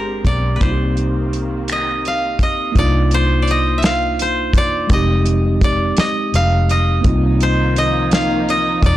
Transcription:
0.00 0.22 G1 medium
0.00 0.56 G#3 medium
0.00 0.59 G#3 medium
0.00 0.57 C4 soft
0.00 2.71 C4 medium
0.00 0.58 D4 soft
0.00 0.59 G4 medium
0.00 0.60 G4 medium
0.00 0.62 A#4 medium
0.00 0.62 C5 medium
0.00 0.26 D5 medium
0.25 0.58 B1 medium
0.25 1.78 D5 medium
0.25 kick medium
0.25 closed hi-hat soft
0.56 2.70 A#3 soft
0.56 0.68 B4 soft
0.60 2.72 C2 medium
0.60 2.73 D#3 medium
0.60 2.73 A#3 medium
0.60 2.71 C4 soft
0.60 2.72 D#4 medium
0.60 2.36 C5 medium
0.60 kick medium
0.60 closed hi-hat medium
0.65 0.70 F4 soft
0.71 2.77 G4 medium
0.97 closed hi-hat soft
1.33 closed hi-hat soft
1.68 finger snap medium
1.68 closed hi-hat medium
1.72 2.42 D#5 medium
2.05 3.52 F5 medium
2.05 closed hi-hat soft
2.39 2.85 D#5 medium
2.39 kick medium
2.39 closed hi-hat soft
2.72 4.54 C2 medium
2.72 4.84 A#3 medium
2.72 4.85 D4 medium
2.72 kick loud
2.72 closed hi-hat medium
2.77 4.87 D#4 medium
2.77 4.88 F4 medium
2.77 3.42 D5 medium
3.11 4.21 C5 medium
3.11 closed hi-hat soft
3.42 3.57 D5 medium
3.47 3.84 D#5 medium
3.47 closed hi-hat soft
3.78 3.91 E5 medium
3.82 5.30 F5 medium
3.82 snare loud
3.82 closed hi-hat medium
4.19 5.93 C5 medium
4.19 closed hi-hat medium
4.53 4.86 E1 medium
4.53 kick medium
4.53 closed hi-hat medium
4.58 4.99 D5 medium
4.87 5.93 F1 loud
4.87 6.99 G#3 medium
4.87 7.00 C4 medium
4.87 kick medium
4.87 closed hi-hat medium
4.92 7.01 D#4 medium
4.92 7.02 G4 medium
4.92 5.70 D#5 medium
5.26 closed hi-hat medium
5.61 6.05 D5 medium
5.61 kick medium
5.61 closed hi-hat soft
5.97 6.70 D#5 medium
5.97 muted fingered electric bass stroke soft
5.97 snare loud
5.97 closed hi-hat medium
6.34 7.01 F1 medium
6.34 7.80 F5 medium
6.34 closed hi-hat soft
6.69 7.78 D#5 medium
6.69 closed hi-hat medium
7.01 8.96 D#3 medium
7.01 8.96 F3 medium
7.01 8.96 A#3 medium
7.01 8.96 C4 medium
7.01 8.96 D#4 medium
7.01 kick loud
7.01 closed hi-hat medium
7.05 8.79 C2 loud
7.05 8.96 D#4 medium
7.05 8.96 F4 medium
7.40 8.96 C5 medium
7.40 closed hi-hat soft
7.76 8.50 D#5 medium
7.76 closed hi-hat soft
8.11 8.96 F5 medium
8.11 snare loud
8.11 closed hi-hat medium
8.49 8.92 D#5 medium
8.49 closed hi-hat soft
8.83 8.96 E1 loud
8.83 8.96 D5 medium
8.83 kick medium
8.83 closed hi-hat medium

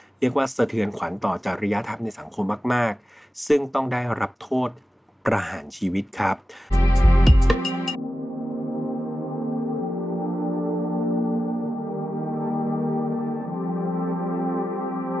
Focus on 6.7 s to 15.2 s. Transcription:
6.70 7.03 F1 medium
6.70 7.94 F3 medium
6.70 7.92 G3 medium
6.70 7.94 C4 medium
6.70 7.92 G4 loud
6.70 shaker soft
6.96 shaker medium
7.03 7.25 F1 medium
7.27 7.50 F1 medium
7.27 kick loud
7.27 claves medium
7.42 shaker medium
7.50 cross-stick loud
7.65 claves medium
7.65 shaker soft
7.88 claves medium
7.88 shaker medium
7.95 9.77 D#3 medium
7.95 13.41 A#3 medium
7.95 9.77 C4 medium
7.95 11.59 G4 medium
7.95 15.20 A4 medium
7.95 downlifter medium
9.79 11.61 F3 medium
9.79 11.61 D4 medium
11.63 13.44 D#3 medium
11.63 13.44 G3 medium
11.63 13.44 G4 medium
13.47 15.20 F3 medium
13.47 15.20 G3 medium
13.47 15.20 C4 medium
13.47 15.20 G4 medium

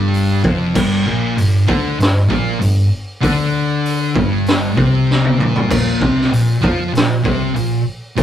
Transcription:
0.00 0.40 G1 medium
0.00 0.43 G2 medium
0.00 0.43 G3 loud
0.14 open hi-hat medium
0.44 0.73 F1 medium
0.44 0.74 F2 loud
0.44 0.75 F3 loud
0.44 kick loud
0.75 1.04 G1 medium
0.75 1.05 G2 medium
0.75 1.05 G3 loud
0.75 kick loud
0.75 crash loud
1.06 1.36 A#1 medium
1.06 1.36 A#2 medium
1.06 1.37 A#3 loud
1.37 1.66 G1 medium
1.37 1.62 G2 medium
1.37 open hi-hat medium
1.67 1.97 D2 loud
1.67 1.97 D3 medium
1.67 1.98 D4 loud
1.67 kick loud
1.98 2.28 G1 medium
1.98 2.23 G2 medium
1.98 open hi-hat medium
2.02 snare loud
2.29 2.59 A#1 loud
2.29 2.59 A#2 loud
2.29 2.60 A#3 loud
2.29 kick medium
2.60 2.90 G1 medium
2.60 2.85 G2 medium
2.60 open hi-hat medium
3.21 4.12 D2 medium
3.21 4.14 D3 medium
3.21 4.14 D4 loud
3.21 kick loud
3.21 open hi-hat medium
3.85 open hi-hat medium
4.15 4.73 G1 loud
4.15 4.76 G2 medium
4.15 4.76 G3 loud
4.15 kick loud
4.46 snare loud
4.46 open hi-hat medium
4.77 5.35 C2 medium
4.77 5.38 C3 medium
4.77 5.38 C4 medium
4.77 kick loud
5.10 snare medium
5.24 high tom medium
5.39 5.68 A#1 medium
5.39 5.68 A#2 medium
5.39 5.69 A#3 medium
5.39 mid tom medium
5.56 floor tom medium
5.70 5.99 A#1 loud
5.70 6.00 A#2 medium
5.70 6.00 A#3 loud
5.70 kick loud
5.70 crash loud
6.01 6.30 C2 loud
6.01 6.31 C3 loud
6.01 6.31 C4 loud
6.01 kick loud
6.21 snare soft
6.32 6.61 A#1 medium
6.32 6.57 A#2 medium
6.32 open hi-hat medium
6.61 6.92 F2 loud
6.61 6.92 F3 medium
6.61 6.92 F4 loud
6.61 kick loud
6.92 7.23 A#1 medium
6.92 7.18 A#2 medium
6.92 open hi-hat medium
6.97 snare loud
7.23 7.54 C2 medium
7.23 7.54 C3 medium
7.23 7.54 C4 loud
7.23 kick loud
7.56 7.84 A#1 medium
7.56 7.80 A#2 medium
7.56 open hi-hat medium
8.17 8.22 C2 medium
8.17 8.22 C3 medium
8.17 8.22 C4 loud
8.17 kick loud
8.17 open hi-hat medium

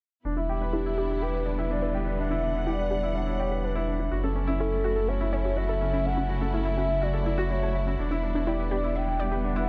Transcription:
0.25 4.10 E1 medium
0.25 4.08 D3 medium
0.25 4.08 G3 medium
0.25 4.08 B3 medium
0.25 0.32 D4 medium
0.25 2.16 E4 medium
0.37 0.44 D4 medium
0.37 0.48 E4 medium
0.49 0.56 G4 medium
0.61 0.66 D4 medium
0.61 0.73 B4 medium
0.73 0.80 D4 medium
0.73 0.81 E4 medium
0.73 1.23 G4 medium
0.86 0.93 E4 medium
0.98 1.05 D4 medium
0.98 1.05 G4 medium
1.10 1.21 E4 medium
1.21 1.29 G4 medium
1.21 1.72 B4 medium
1.21 1.27 E5 medium
1.34 1.45 B4 medium
1.46 1.53 D4 medium
1.46 1.49 D5 medium
1.58 1.65 E4 medium
1.58 1.63 G4 medium
1.70 1.77 D4 medium
1.70 2.21 D5 medium
1.82 1.94 E4 medium
1.82 1.87 B4 medium
1.94 2.01 G4 medium
2.06 2.11 D4 medium
2.06 2.18 B4 medium
2.19 2.26 D4 medium
2.19 2.69 E5 loud
2.19 4.10 F#5 medium
2.30 2.38 D4 medium
2.30 2.38 E4 medium
2.43 2.50 D4 medium
2.55 2.60 D4 medium
2.55 2.66 E4 medium
2.67 2.74 E4 medium
2.67 2.74 G4 medium
2.67 3.16 D5 medium
2.79 2.90 B4 medium
2.91 2.98 D4 medium
2.91 2.98 G4 medium
3.03 3.10 E4 medium
3.15 3.22 D4 medium
3.15 3.65 C#5 medium
3.15 3.20 E5 medium
3.27 3.39 E4 medium
3.39 3.46 G4 medium
3.39 3.42 D5 medium
3.51 3.57 G4 medium
3.51 3.63 B4 medium
3.64 3.71 D4 medium
3.64 4.00 B4 medium
3.75 3.82 E4 medium
3.75 3.81 B4 medium
3.87 3.94 D4 medium
4.00 4.05 D4 medium
4.00 4.11 E4 medium
4.11 7.96 F#1 medium
4.11 7.95 C#3 medium
4.11 7.95 F#3 medium
4.11 7.95 A3 medium
4.11 9.69 E4 medium
4.11 4.19 F#4 medium
4.24 4.32 C#4 medium
4.24 4.35 A4 medium
4.36 4.43 C#4 medium
4.47 4.53 C#4 medium
4.47 4.55 E4 medium
4.60 4.67 C#4 medium
4.60 4.68 E4 medium
4.60 5.09 A4 medium
4.72 4.84 E4 medium
4.84 4.91 F#4 medium
4.84 4.92 F#4 medium
4.96 5.08 A4 medium
5.08 5.16 C#4 medium
5.08 5.58 C#5 medium
5.08 5.14 E5 medium
5.21 5.28 E4 medium
5.33 5.40 C#4 medium
5.33 5.36 C#5 loud
5.45 5.57 E4 medium
5.45 5.50 F#4 medium
5.57 5.64 F#4 medium
5.57 6.07 E5 medium
5.69 5.80 A4 medium
5.69 5.74 A4 medium
5.81 5.88 C#4 medium
5.93 5.99 C#4 medium
5.93 6.00 E4 medium
6.05 6.12 C#4 medium
6.05 6.56 F#5 loud
6.17 6.25 C#4 medium
6.17 6.29 E4 medium
6.29 6.36 F#4 medium
6.41 6.47 C#4 medium
6.41 6.53 A4 medium
6.53 6.60 C#4 medium
6.53 6.62 E4 medium
6.53 7.04 E5 loud
6.65 6.72 E4 medium
6.77 6.84 C#4 medium
6.77 6.86 F#4 medium
6.89 7.01 E4 medium
7.01 7.09 F#4 medium
7.01 7.52 D5 medium
7.01 7.07 E5 medium
7.13 7.25 A4 medium
7.26 7.38 E4 medium
7.26 7.31 E4 medium
7.38 7.45 F#4 medium
7.38 7.44 F#4 medium
7.51 7.58 F#4 medium
7.51 7.87 C#5 medium
7.62 7.66 A4 medium
7.62 7.70 C#5 medium
7.75 7.82 E5 medium
7.87 7.90 C#4 medium
7.87 7.98 F#4 medium
7.99 9.69 E1 medium
7.99 9.69 D3 medium
7.99 9.69 G3 medium
7.99 9.69 B3 medium
7.99 8.06 D4 medium
8.11 8.19 D4 medium
8.11 8.18 E4 medium
8.23 8.30 D4 medium
8.35 8.40 D4 medium
8.35 8.47 E4 medium
8.47 8.55 E4 medium
8.47 8.55 G4 medium
8.47 8.97 D5 medium
8.60 8.71 B4 medium
8.71 8.78 D4 medium
8.71 8.79 G4 medium
8.84 8.91 E4 medium
8.95 9.03 D4 medium
8.95 9.01 E5 medium
8.95 9.46 G5 loud
9.08 9.19 E4 medium
9.20 9.27 G4 medium
9.20 9.23 D5 medium
9.32 9.37 G4 medium
9.32 9.43 B4 medium
9.44 9.51 D4 medium
9.44 9.69 F#5 medium
9.56 9.63 E4 medium
9.56 9.61 B4 medium

